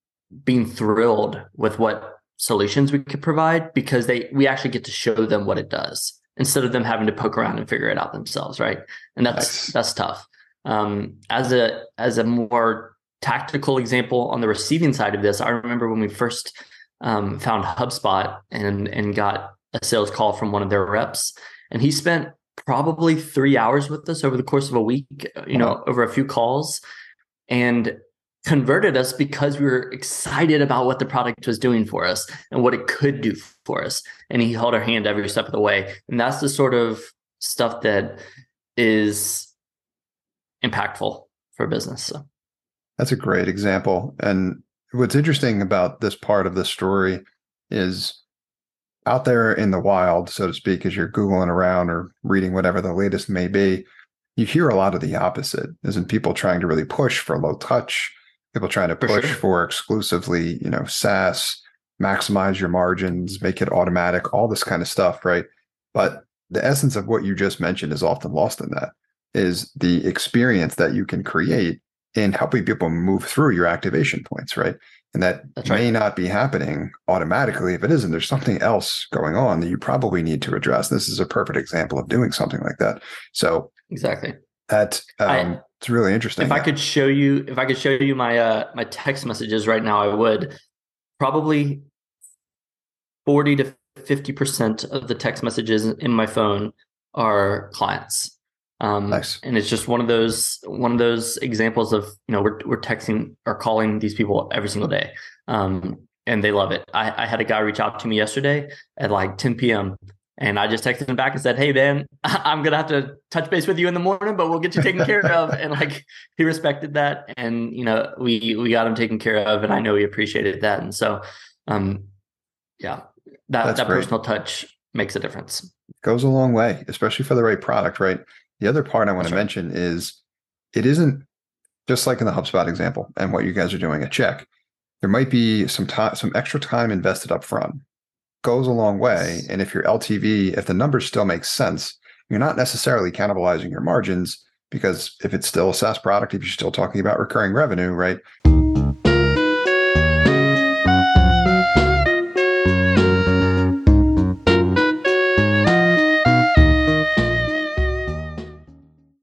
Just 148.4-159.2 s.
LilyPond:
<<
  \new Staff \with { instrumentName = "Soprano saxophone" } { \time 9/8 \key ees \minor \tempo 4. = 67 r4 bes'8 ces''8 des''4 ees''4 ges''8~ | ges''8 f''4 ees''8 des''4 bes'4 r8 | r4 bes'8 ces''8 des''4 ees''4 f''8 | ees''2.~ ees''8 r4 | }
  \new Staff \with { instrumentName = "Tine electric piano" } { \time 9/8 \key ees \minor ees'4 f'8 ees'8 ges'4 ges'8 des'8 des'8 | f4 ges'8 f'8 ges'4 ges'8 des'8 des'8 | ees'4 f'8 ees'8 ges'4 ges''8 ees'8 ees'8 | ees'4 f'8 ees'8 ges'4 ges'8 des'8 des'8 | }
  \new Staff \with { instrumentName = "Picked electric bass" } { \clef bass \time 9/8 \key ees \minor ees,16 r16 des,16 r16 des,8 r4 ees,8 des8 r8 ges,16 r16 | ges,16 r16 ges16 r16 des,8 r4 ges,4 ges,16 ges,8 r16 | aes,16 r16 ges,16 r16 ges,8 r4 aes,8 f8 r8 ces16 r16 | ees,16 r16 ees16 r16 bes,,8 r4 ees,4 ees,16 ees,8 r16 | }
  \new DrumStaff \with { instrumentName = "Drums" } \drummode { \time 9/8 <hh bd>8 hh8 <hh sn>8 hh8 hh8 hh8 <hh sn>8 hh8 hh8 | <hh bd>8 hh8 <hh sn>8 hh8 hh8 hh8 <hh sn>8 hh8 hh8 | <hh bd>8 hh8 <hh sn>8 <hh sn>8 hh8 hh8 <hh sn>8 hh8 hh8 | <hh bd>8 hh8 <hh sn>8 hh8 <hh bd>8 hh8 <hh sn>8 hh8 hh8 | }
>>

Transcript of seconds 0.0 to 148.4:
being thrilled with what solutions we could provide because they we actually get to show them what it does instead of them having to poke around and figure it out themselves, right? And that's nice. that's tough. Um, as a as a more tactical example on the receiving side of this, I remember when we first um, found HubSpot and and got a sales call from one of their reps, and he spent probably three hours with us over the course of a week, you know, over a few calls, and converted us because we were excited about what the product was doing for us and what it could do for us. And he held our hand every step of the way. And that's the sort of stuff that is impactful for business. So. That's a great example. And what's interesting about this part of the story is out there in the wild, so to speak, as you're Googling around or reading whatever the latest may be, you hear a lot of the opposite. Isn't people trying to really push for low touch, people trying to push for, sure. for exclusively, you know, SaaS, maximize your margins, make it automatic, all this kind of stuff, right? But the essence of what you just mentioned is often lost in that is the experience that you can create in helping people move through your activation points, right? And that That's may right. not be happening automatically. If it isn't, there's something else going on that you probably need to address. This is a perfect example of doing something like that. So exactly that um, I, it's really interesting. If. I could show you, if I could show you my uh, my text messages right now, I would probably forty to fifty percent of the text messages in my phone are clients um, nice. And it's just one of those one of those examples of you know we're we're texting or calling these people every single day, um, and they love it. I, I had a guy reach out to me yesterday at like 10 p.m. And I just texted him back and said, "Hey, man, I'm gonna have to touch base with you in the morning, but we'll get you taken care of." And like he respected that, and you know we we got him taken care of, and I know he appreciated that. And so, um, yeah, that That's that great. personal touch makes a difference. Goes a long way, especially for the right product, right? The other part I want to mention is it isn't just like in the HubSpot example and what you guys are doing a check. There might be some time, some extra time invested up front. Goes a long way. And if your LTV, if the numbers still make sense, you're not necessarily cannibalizing your margins because if it's still a SaaS product, if you're still talking about recurring revenue, right?